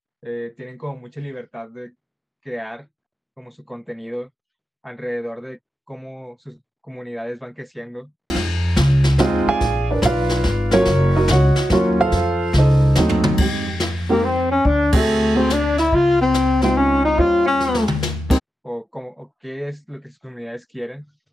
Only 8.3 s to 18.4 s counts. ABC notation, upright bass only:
X:1
M:3/4
L:1/8
Q:"Swing" 1/4=143
K:Fphr
V:1 name="Upright bass" clef=bass
F,,2 D,,2 E,, z | B,,,2 _C,,2 A,,,2 | G,,,2 D,, z E,,2 | F,,2 D,,2 E,,2 |
[K:Fm] F,,6 | =D,,6 | D,,6 | E,,6 |]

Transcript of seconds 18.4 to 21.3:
o, cómo, o qué es lo que sus comunidades quieren,